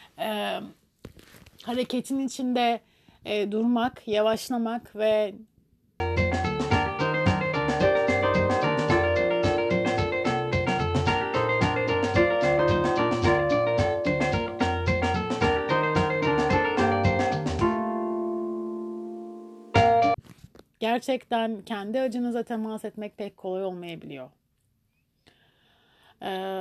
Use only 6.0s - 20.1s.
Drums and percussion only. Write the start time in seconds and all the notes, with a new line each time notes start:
6.16 kick, high conga, shekere
6.32 snare, low agogo
6.44 high conga, shekere
6.60 snare
6.71 kick, snare, muted conga, low agogo, shekere
6.99 shekere
7.26 kick, snare, muted conga, high conga, low agogo, shekere
7.54 shekere
7.68 snare, low agogo
7.80 kick, muted conga, high conga, shekere
7.96 snare
8.07 snare, muted conga, low agogo, shekere
8.34 kick, high conga, shekere
8.50 snare, low agogo
8.61 shekere
8.78 snare
8.88 kick, snare, muted conga, low agogo, shekere
9.16 shekere
9.43 kick, snare, muted conga, low agogo, shekere
9.70 high conga, shekere
9.86 snare, low agogo
9.98 kick, muted conga, shekere
10.25 snare, muted conga, low agogo, shekere
10.53 kick, high conga, shekere
10.67 snare, high conga, low agogo
10.79 low conga, shekere
10.95 snare, low conga
11.06 kick, snare, muted conga, low agogo, shekere
11.34 snare, shekere
11.61 kick, snare, muted conga, high conga, low agogo, shekere
11.88 shekere
12.03 snare, low agogo
12.14 kick, muted conga, high conga, shekere
12.41 snare, muted conga, low agogo, shekere
12.68 kick, high conga, shekere
12.84 snare, low agogo
12.95 shekere
13.11 snare
13.22 kick, snare, muted conga, low agogo, shekere
13.50 shekere
13.78 kick, snare, muted conga, low agogo, shekere
14.05 high conga, shekere
14.20 snare, low agogo
14.32 kick, muted conga, shekere
14.60 snare, muted conga, low agogo, shekere
14.86 kick, high conga, shekere
15.02 snare, low agogo
15.14 high conga, shekere
15.30 snare
15.41 kick, snare, muted conga, low agogo, shekere
15.69 shekere
15.95 kick, snare, muted conga, high conga, low agogo, shekere
16.23 shekere
16.38 snare, low agogo
16.50 kick, muted conga, high conga, shekere
16.77 snare, muted conga, low agogo, shekere
17.04 kick, high conga, shekere
17.19 snare, low agogo
17.32 shekere
17.46 snare
17.59 kick, crash
19.75 kick, snare, muted conga, low agogo, shekere
20.02 shekere